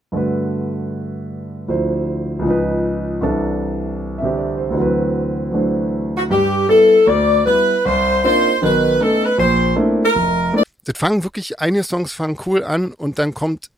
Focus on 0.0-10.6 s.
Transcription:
0.12 grand piano G2 D3 A3 F#4
0.17 grand piano B4
1.68 grand piano D2 D3 F3 E4 C5
2.39 grand piano C#2 C#3
2.44 grand piano F3 D#4
2.50 grand piano B4
3.21 grand piano C2 C3 E3 D4 A4
4.18 grand piano C3 E5
4.23 grand piano D3 C4 G4
4.38 grand piano D5
4.57 grand piano C5
4.70 grand piano D2 D3
4.75 grand piano E3 F#3
4.79 grand piano C4 B4
5.52 grand piano E3 F#3 A3 D4 C5
6.16 saxophone section F#4
6.30 grand piano G2, saxophone section G4
6.69 grand piano G3 B3 E4, saxophone section A4
7.07 grand piano D2, saxophone section D5
7.46 grand piano G3 B3 E4, saxophone section B4
7.85 grand piano C2, saxophone section C5
8.23 grand piano A#3 C4 D4 D#4 F4, saxophone section C5
8.62 grand piano B1 D#3, saxophone section B4
9.00 grand piano A3 B3 C#4 D#4, saxophone section A4
9.25 saxophone section B4
9.38 grand piano A#1, saxophone section C5
9.76 grand piano A3 A#3 C4 D4 E4
10.03 saxophone section A#4
10.15 grand piano F1
10.53 grand piano A3 A#3 C4 D4 E4, saxophone section D5

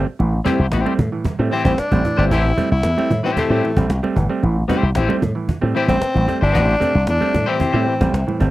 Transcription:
0.07 cajon slap
0.19 slap bass A1, clav A2 E3, cajon slap, muted conga
0.32 clav A3 C4
0.45 clav G3 A3 C4, clean electric guitar C4 E4 G4 C5, cajon bass, muted conga, high conga
0.59 slap bass C2
0.72 slap bass A1, clean electric guitar C4 E4 G4 C5, cajon slap, muted conga
0.85 clav G3 A3 C4, high conga
0.98 slap bass A2, cajon bass, cajon slap, muted conga, high conga, low conga
1.12 clav A2 E3
1.25 muted slap bass stroke, cajon bass, muted conga, high conga, low conga
1.39 slap bass A2, clav G3 A3 C4
1.51 clav A2 E3, clean electric guitar C4 E4 G4 C5, tenor saxophone C4, cajon slap
1.64 slap bass A1, clav G3 A3 C4, tenor saxophone C4, cajon bass, high conga
1.78 tenor saxophone D4, muted slap bass stroke, cajon slap
1.91 slap bass A1, clav G3 A3 C4, cajon bass, high conga
2.05 clav A2 E3, cajon bass, cajon slap, muted conga
2.17 slap bass G1, clav G3 A3 C4, clean electric guitar C4 E4 G4 C5, tenor saxophone D4
2.31 slap bass A1, clav A2 E3, clean electric guitar C4 E4 G4 C5, tenor saxophone E4, cajon bass, muted conga
2.44 clav A3 C4
2.57 clav G3 A3 C4, cajon bass, high conga
2.71 slap bass C2, tenor saxophone E4
2.83 slap bass E2, cajon slap, muted conga
2.97 clav G3 A3 C4, high conga
3.10 slap bass A2, cajon bass, muted conga, high conga, low conga
3.23 clav A2 E3, tenor saxophone C4, clean electric guitar C4 E4 G4 C5
3.37 tenor saxophone A3, clean electric guitar C4 E4 G4 C5, muted slap bass stroke, cajon bass, muted conga, low conga
3.50 slap bass A2, clav G3 A3 C4, clean electric guitar C4 E4 G4 C5
3.63 clav A2 E3, cajon slap, muted conga
3.77 slap bass A1, clav G3 A3 C4, cajon bass, high conga
3.89 slap bass C2, cajon slap, muted conga
4.03 clav G3 A3 C4, high conga
4.16 slap bass G1, clav A2 E3, cajon bass, cajon slap
4.29 clav G3 A3 C4
4.42 slap bass A1, clav A2 E3, cajon slap, muted conga
4.55 clav A3 C4
4.68 clav G3 A3 C4, clean electric guitar C4 E4 G4 C5, cajon bass, muted conga, high conga
4.83 slap bass C2
4.95 slap bass A1, clean electric guitar C4 E4 G4 C5, cajon slap, muted conga
5.08 clav G3 A3 C4, high conga
5.22 slap bass A2, cajon bass, muted conga, high conga, low conga
5.35 clav A2 E3
5.48 muted slap bass stroke, cajon bass, low conga
5.61 slap bass A2, clav G3 A3 C4
5.75 clav A2 E3, clean electric guitar C4 E4 G4 C5, tenor saxophone C4, cajon slap, muted conga
5.88 slap bass A1, clav G3 A3 C4, tenor saxophone C4, cajon bass, high conga
6.01 clav A3 C4, muted slap bass stroke, cajon slap, muted conga
6.14 slap bass A1, clav A2 E3, high conga
6.28 clav G3 A3 C4, cajon bass, cajon slap, muted conga
6.41 slap bass G1, clean electric guitar C4 E4 G4 C5, tenor saxophone D4
6.53 slap bass A1, clav A2 E3, clean electric guitar C4 E4 G4 C5, cajon bass, muted conga
6.68 clav A3 C4
6.80 clav G3 A3 C4, cajon bass, high conga
6.95 slap bass C2
7.07 slap bass E2, tenor saxophone D4, cajon slap
7.21 clav G3 A3 C4, high conga
7.34 slap bass A2, cajon bass, high conga, low conga
7.46 clav A2 E3, clean electric guitar C4 E4 G4 C5, tenor saxophone C4
7.59 clean electric guitar C4 E4 G4 C5, muted slap bass stroke, cajon bass, muted conga, low conga
7.73 slap bass A2, clav G3 A3 C4, clean electric guitar C4 E4 G4 C5
7.87 clav A2 E3, cajon slap
8.00 slap bass A1, clav G3 A3 C4, cajon bass, high conga
8.13 slap bass C2, clav A3 C4, cajon slap, muted conga
8.27 clav A2 E3, high conga
8.40 slap bass G1, clav G3 A3 C4, cajon bass, cajon slap, muted conga

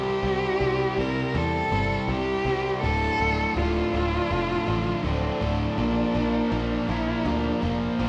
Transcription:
Already playing: picked electric bass C2, distorted electric guitar C3 G3 C4, ambient pad E4 C5 D5 G5, cello G4
0.23 picked electric bass C2, distorted electric guitar C3 G3 C4
0.60 picked electric bass C2, distorted electric guitar C3 G3 C4
0.97 picked electric bass C2, distorted electric guitar C3 G3 C4, cello A#4
1.34 picked electric bass E2, distorted electric guitar C3 G3 C4, cello A4
1.71 picked electric bass G1, distorted electric guitar C3 G3 C4
2.08 picked electric bass C2, distorted electric guitar C3 G3 C4, cello G4
2.45 picked electric bass C2, distorted electric guitar C3 G3 C4
2.82 picked electric bass D1, distorted electric guitar D2 A2 D3, ambient pad F3 A4 D5 A5, cello A4
3.18 picked electric bass D1, distorted electric guitar D2 A2 D3
3.56 picked electric bass D1, distorted electric guitar D2 A2 D3, cello F4
3.93 picked electric bass D1, distorted electric guitar D2 A2 D3
4.31 picked electric bass F1, distorted electric guitar D2 A2 D3
4.68 picked electric bass A1, distorted electric guitar D2 A2 D3
5.04 picked electric bass D1, distorted electric guitar D2 A2 D3, cello C4
5.41 picked electric bass D1, distorted electric guitar D2 A2 D3, cello D4
5.78 picked electric bass A#1, distorted electric guitar A#2 F3 A#3, ambient pad C5 A#5
6.14 picked electric bass A#1, distorted electric guitar A#2 F3 A#3
6.52 picked electric bass A#1, distorted electric guitar A#2 F3 A#3
6.89 picked electric bass A#1, distorted electric guitar A#2 F3 A#3, cello E4
7.25 picked electric bass D2, distorted electric guitar A#2 F3 A#3, cello D4
7.63 picked electric bass F1, distorted electric guitar A#2 F3 A#3, cello A#3
7.99 picked electric bass A#1, distorted electric guitar A#2 F3 A#3, cello C4

